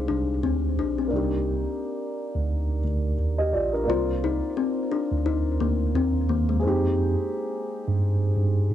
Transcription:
Already playing: G#3 C4 G4 D5
0.08 C2 D4
0.43 D2 C4
0.78 A#1 D4
0.98 C4
1.08 A#3 D4
1.12 C2 D#4 G4
2.36 D2
2.85 D2
3.18 D#2
3.38 G4 D#5
3.53 A#1 F4 D5
3.73 D4 A#4
3.84 A#3 D5
3.88 C2 C4 F4
4.24 D#4
4.57 C4
4.92 D4
5.11 D2
5.26 D#4
5.60 D2 A#3
5.95 D#2 C4
6.29 D#2 A#3
6.49 G#3
6.60 C4 G#4
6.64 F2 D#4 G4
7.88 G2
8.37 G2
8.71 G#2

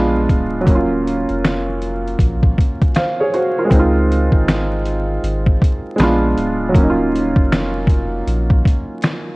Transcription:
Already playing: A#1 G#3 B3 D4 F4
0.29 D1, kick, closed hi-hat
0.61 F#3
0.66 D#1 A#3, kick, closed hi-hat
0.71 C#4
0.75 F4
1.08 closed hi-hat
1.29 F1, closed hi-hat
1.45 finger snap, snare, closed hi-hat
1.82 closed hi-hat
2.08 closed hi-hat
2.19 A#1, kick, closed hi-hat
2.43 kick
2.58 kick, closed hi-hat
2.81 kick, closed hi-hat
2.94 C5 F5, finger snap, snare, closed hi-hat
3.20 G#4 C#5
3.34 F#4 C5, closed hi-hat
3.58 F4 A#4
3.65 G#3
3.70 C#2 C4, kick, closed hi-hat
3.74 D#4
3.79 F4
4.12 closed hi-hat
4.32 G#1, kick
4.48 finger snap, snare, closed hi-hat
4.86 closed hi-hat
5.23 G#1, closed hi-hat
5.46 kick
5.62 kick, closed hi-hat
5.96 A#1 G#3 B3, finger snap, closed hi-hat
6.00 D4 F4, snare
6.37 D1, closed hi-hat
6.69 F#3
6.74 D#1 A#3, kick, closed hi-hat
6.78 C#4
6.83 D#4
6.90 F4
7.15 closed hi-hat
7.36 F1, kick
7.52 finger snap, snare, closed hi-hat
7.87 kick, closed hi-hat
8.27 A#1, closed hi-hat
8.50 kick
8.66 kick, closed hi-hat
9.02 finger snap, snare, closed hi-hat

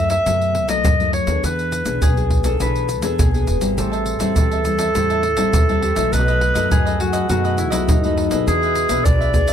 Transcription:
Already playing: F#2 F#3 A3 D#4 G#4 B4 E5
0.10 E5, pandeiro, shaker
0.26 F#2 B2 F#3 A3, pandeiro, shaker, surdo
0.42 pandeiro, shaker
0.55 pandeiro
0.68 B1 F#3 A3 D#4 D#5, pandeiro, shaker
0.84 F#2, pandeiro, shaker, surdo
1.00 F#3 A3 D#4, pandeiro, shaker
1.13 C#5, pandeiro
1.27 D#2 B3 D4 G#4, pandeiro, shaker
1.44 E2 E3 B4, pandeiro, shaker, surdo
1.59 pandeiro, shaker
1.72 pandeiro, shaker
1.85 B1 B3 D4 G#4, pandeiro, shaker
2.02 B1 B2 G#4, pandeiro, shaker, surdo
2.17 B3 D4 G#4, pandeiro, shaker
2.30 pandeiro, surdo
2.44 B3 D4 G#4 A4, pandeiro, shaker
2.60 B1 E3 B3 D4 G#4 B4, pandeiro, shaker, surdo
2.75 pandeiro, shaker
2.89 pandeiro, shaker
3.02 E2 B3 D4 G#4 A4, pandeiro, shaker
3.19 B1 B2 G#4, pandeiro, shaker, surdo
3.34 B3 D4 G#4, pandeiro, shaker
3.47 E1, pandeiro, shaker
3.61 G#1 G3 C4 E4, pandeiro, shaker
3.77 A1 A2 G4 A4 C5 E5 A5, pandeiro, shaker, surdo
3.92 C5 E5 A5, pandeiro, shaker
4.06 pandeiro, shaker
4.19 E2 G3 C4 E4 C5 E5 A5, pandeiro, shaker
4.35 E2 E3 G4 C5 E5 A5, pandeiro, shaker, surdo
4.51 C5 E5 A5, pandeiro, shaker
4.65 G3 C4 E4, muted cavaquinho stroke, pandeiro, shaker
4.78 C5 E5 A5, pandeiro, shaker
4.95 E2 A2 G3 C4 E4 G4 C5 E5 A5, pandeiro, shaker, surdo
5.10 C5 E5 A5, pandeiro, shaker
5.23 muted cavaquinho stroke, pandeiro
5.37 A1 G3 C4 E4 C5 E5 A5, pandeiro, shaker
5.53 E2 E3, pandeiro, shaker, surdo
5.69 G3 C4 E4 C5 E5 A5, pandeiro, shaker
5.82 G4 C5 E5 A5, pandeiro
5.96 A#1 F#3 A3 D#4 C5 E5 A5, pandeiro, shaker
6.13 B1 B2 D#4 A4 B4 D#5, pandeiro, shaker, surdo
6.28 A4 B4 D#5, pandeiro, shaker
6.41 pandeiro
6.54 F#2 F#3 A3 D#4 A4 B4 D#5, pandeiro, shaker
6.70 F#2 D#4 G#4 A4 B4 D#5, pandeiro, shaker, surdo
6.85 A4 B4 D#5, pandeiro, shaker
6.99 F#3 A3 D#4 F#4, muted cavaquinho stroke, pandeiro
7.13 A4 B4 D#5, pandeiro, shaker
7.29 F#2 B2 F#3 A3 D#4 F#4 A4 B4 D#5, pandeiro, shaker, surdo
7.44 A4 B4 D#5, pandeiro, shaker
7.57 E4, muted cavaquinho stroke, pandeiro, shaker
7.70 B1 F#3 A3 D#4 A4 B4 D#5, pandeiro, shaker
7.89 F#2 D#4, pandeiro, shaker, surdo
8.03 F#3 A3 D#4 A4 B4 D#5, pandeiro, shaker
8.16 D#4 A4 B4 D#5, pandeiro
8.31 B1 B3 D4 G#4 A4 B4 D#5, pandeiro, shaker
8.47 E2 E3 D4 G#4 B4 E5, pandeiro, shaker, surdo
8.62 G#4 B4 E5, pandeiro, shaker
8.75 pandeiro, shaker
8.89 B1 B3 D4 G#4 B4 E5, pandeiro, shaker
9.05 B1 B2 D4 G#4 B4 D5 E5, pandeiro, shaker, surdo
9.20 G#4 B4 E5, pandeiro, shaker
9.34 B3 D4 G#4, muted cavaquinho stroke, pandeiro, shaker, surdo
9.48 G#4 B4 E5, pandeiro, shaker

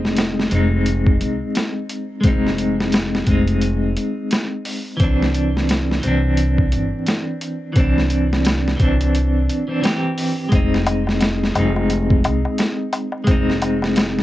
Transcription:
Already playing: F1 G#3 C4 D#4
0.05 snare
0.17 snare, closed hi-hat
0.40 snare
0.48 F1 G#3 C4, closed hi-hat
0.55 D#4
0.86 closed hi-hat
1.07 kick
1.20 C2, closed hi-hat
1.55 snare, closed hi-hat
1.89 closed hi-hat
2.21 F1 G#3 C4, kick, closed hi-hat
2.27 D#4
2.47 snare
2.58 closed hi-hat
2.80 snare
2.92 snare, closed hi-hat
3.15 snare
3.24 F1 G#3 C4, kick, closed hi-hat
3.30 D#4
3.47 closed hi-hat
3.61 closed hi-hat
3.97 closed hi-hat
4.31 snare, closed hi-hat
4.65 open hi-hat
4.97 C2 E3 C4, kick, closed hi-hat
5.04 D4
5.22 snare
5.34 closed hi-hat
5.57 snare
5.69 snare, closed hi-hat
5.91 snare
6.00 C2 E3 C4, closed hi-hat
6.07 D4
6.37 closed hi-hat
6.58 kick
6.72 G1, closed hi-hat
7.06 snare, closed hi-hat
7.41 closed hi-hat
7.73 C2 E3 C4, kick, closed hi-hat
7.80 D4
7.98 snare
8.10 closed hi-hat
8.33 snare
8.45 snare, closed hi-hat
8.68 snare
8.76 C2 E3 C4, kick, closed hi-hat
8.83 D4
9.01 closed hi-hat
9.15 closed hi-hat
9.49 closed hi-hat
9.68 E3 C4 D4
9.81 E3 C4 G4, snare, closed hi-hat
10.18 open hi-hat
10.49 F1 G#3 C4, kick, closed hi-hat, darbuka tek
10.55 D#4
10.74 snare
10.86 closed hi-hat, darbuka tek
11.07 snare, darbuka tek
11.20 snare, closed hi-hat, darbuka tek
11.43 snare
11.52 F1 G#3 C4, closed hi-hat, darbuka tek
11.59 D#4
11.76 darbuka tek
11.90 closed hi-hat, darbuka tek
12.10 kick
12.24 C2, closed hi-hat, darbuka tek
12.45 darbuka tek
12.58 snare, closed hi-hat, darbuka tek
12.93 closed hi-hat, darbuka tek
13.12 darbuka tek
13.24 F1 G#3 C4, kick, closed hi-hat, darbuka tek
13.31 D#4
13.50 snare
13.62 closed hi-hat, darbuka tek
13.82 snare, darbuka tek
13.96 snare, closed hi-hat, darbuka tek
14.18 snare

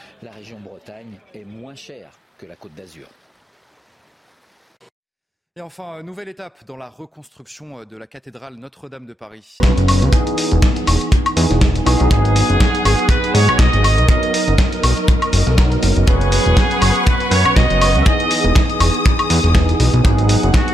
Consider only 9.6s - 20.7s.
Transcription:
Already playing: F#3 B3 C#4 B4
9.63 B1, kick, snare, closed hi-hat
9.77 F#1, closed hi-hat
9.88 open hi-hat, high woodblock
10.02 C#2, closed hi-hat
10.11 E3 B3 D#4 G#4, kick, closed hi-hat
10.27 closed hi-hat
10.38 open hi-hat
10.52 E1, closed hi-hat
10.62 kick, snare, closed hi-hat
10.76 closed hi-hat
10.87 E1, open hi-hat, high woodblock
11.01 closed hi-hat
11.12 kick, closed hi-hat
11.26 closed hi-hat, high woodblock
11.36 E2 E3 B3 D#4 G#4, open hi-hat
11.51 E1, snare, closed hi-hat
11.61 kick, snare, closed hi-hat
11.75 closed hi-hat
11.86 B1 E3 B3 D#4 G#4, open hi-hat, high woodblock
12.00 B1, closed hi-hat
12.10 F#3 B3 D#4 G#4 F#5, kick, closed hi-hat
12.25 closed hi-hat
12.36 open hi-hat
12.50 F#1, closed hi-hat
12.60 kick, snare, closed hi-hat
12.75 closed hi-hat
12.85 G#1, open hi-hat, high woodblock
12.99 closed hi-hat
13.09 B4, kick, closed hi-hat
13.24 closed hi-hat
13.34 G#2 F#3 B3 D#4 G#4 C#5, open hi-hat
13.49 B1, closed hi-hat, high woodblock
13.58 B1 D#5, kick, snare, closed hi-hat
13.73 G#1, closed hi-hat
13.84 A#4 D#5, open hi-hat, high woodblock
13.98 B1, closed hi-hat
14.08 F#3 B3 D#4 A#4 D#5, kick, closed hi-hat
14.23 closed hi-hat
14.34 open hi-hat
14.48 F#1, closed hi-hat
14.58 kick, snare, closed hi-hat
14.72 closed hi-hat
14.83 B1, open hi-hat, high woodblock
14.97 closed hi-hat
15.08 kick, closed hi-hat
15.22 closed hi-hat, high woodblock
15.33 F#1, open hi-hat
15.47 B1, snare, closed hi-hat
15.57 F#3 B3 D#4 A#4, kick, snare, closed hi-hat
15.72 closed hi-hat
15.83 F#1, open hi-hat
15.96 F#1, closed hi-hat
16.07 F#1 F#3 B3 C#4 G#4 B4 F#5 C#6, kick, closed hi-hat
16.21 closed hi-hat
16.32 open hi-hat
16.46 E1, closed hi-hat
16.57 kick, snare, closed hi-hat
16.71 closed hi-hat
16.82 F#1, open hi-hat, high woodblock
16.96 closed hi-hat
17.07 B4, kick, closed hi-hat
17.20 closed hi-hat
17.30 F#2 F#3 B3 C#4 B4 C#5, open hi-hat
17.45 B1, closed hi-hat, high woodblock
17.56 B1 D#5, kick, snare, closed hi-hat
17.70 F#1, closed hi-hat
17.81 open hi-hat, high woodblock
17.95 C#2, closed hi-hat
18.00 E5
18.05 E3 B3 D#4 G#4 D#5 D#6, kick, closed hi-hat
18.20 closed hi-hat
18.31 open hi-hat
18.44 E1, closed hi-hat
18.55 kick, snare, closed hi-hat
18.70 closed hi-hat
18.80 E1, open hi-hat, high woodblock
18.94 closed hi-hat
19.05 kick, closed hi-hat
19.19 closed hi-hat, high woodblock
19.30 E2, open hi-hat
19.44 E1, snare, closed hi-hat
19.54 E3 B3 D#4 G#4, kick, snare, closed hi-hat
19.69 closed hi-hat
19.80 B1, open hi-hat
19.94 B1, closed hi-hat
20.03 G#1 F#3 B3 D#4 G#4 F#5, kick, closed hi-hat
20.18 closed hi-hat
20.29 open hi-hat
20.43 F#1, closed hi-hat
20.54 F#4, kick, snare, closed hi-hat
20.68 closed hi-hat

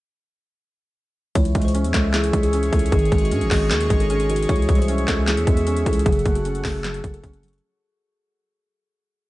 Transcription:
1.35 C#2 E3 G#4 C#5 E5 C#6, kick, closed hi-hat
1.45 closed hi-hat
1.55 C#2 G#3, kick, closed hi-hat
1.62 C5, closed hi-hat
1.68 closed hi-hat
1.74 C#4, closed hi-hat
1.84 E2, closed hi-hat
1.94 C#2 G#3 A4, kick, snare, clap, closed hi-hat
2.14 E3 G#4, snare, clap, closed hi-hat
2.24 closed hi-hat
2.33 C#2 G#3, kick, closed hi-hat
2.43 G#4, closed hi-hat
2.53 C#4, closed hi-hat
2.63 closed hi-hat
2.73 C#2 E3 A4, kick, closed hi-hat
2.79 closed hi-hat
2.86 closed hi-hat
2.92 G#1 D#3 G#4 D#5, kick, closed hi-hat
2.99 closed hi-hat
3.05 closed hi-hat
3.12 G#1 G#3, kick, closed hi-hat
3.18 F#4, closed hi-hat
3.25 closed hi-hat
3.31 G#2 C#4, closed hi-hat
3.41 G#1, closed hi-hat
3.51 G#1 G#3 G#4, kick, snare, clap, open hi-hat
3.71 D#2 D#3 G#4, snare, clap, closed hi-hat
3.81 closed hi-hat
3.90 G#1 G#3, kick, closed hi-hat
4.00 A4, closed hi-hat
4.10 C#4 G#4, closed hi-hat
4.20 closed hi-hat
4.30 D#3 F#4, closed hi-hat
4.36 closed hi-hat
4.43 closed hi-hat
4.49 C#2 E3 C#5 E5, kick, closed hi-hat
4.56 closed hi-hat
4.62 closed hi-hat
4.68 C2 G#3, kick, closed hi-hat
4.75 C5, closed hi-hat
4.82 closed hi-hat
4.88 C#4, closed hi-hat
4.98 closed hi-hat
5.08 C#2 G#3 A4, kick, snare, clap, closed hi-hat
5.28 E3 G#4, snare, clap, closed hi-hat
5.37 E2, closed hi-hat
5.47 E2 G#3, kick, closed hi-hat
5.57 G#4, closed hi-hat
5.67 C#4, closed hi-hat
5.77 closed hi-hat
5.86 C#2 E3 A4, kick, closed hi-hat
5.93 closed hi-hat
5.99 closed hi-hat
6.06 F#1 F#3 G#4 A4 F#5, kick, closed hi-hat
6.12 closed hi-hat
6.19 closed hi-hat
6.26 F#1 A3, kick, closed hi-hat
6.35 F#4, closed hi-hat
6.45 C#4, closed hi-hat
6.55 closed hi-hat
6.64 F#1 A3 G#4, kick, snare, clap, open hi-hat
6.84 F#3 G#4, snare, clap, closed hi-hat
6.94 closed hi-hat
7.04 F#1 A3, kick, closed hi-hat
7.14 A4, closed hi-hat
7.24 F#1 C#4, kick, closed hi-hat
7.33 closed hi-hat
7.43 F#3, closed hi-hat
7.48 closed hi-hat
7.53 closed hi-hat
7.58 closed hi-hat

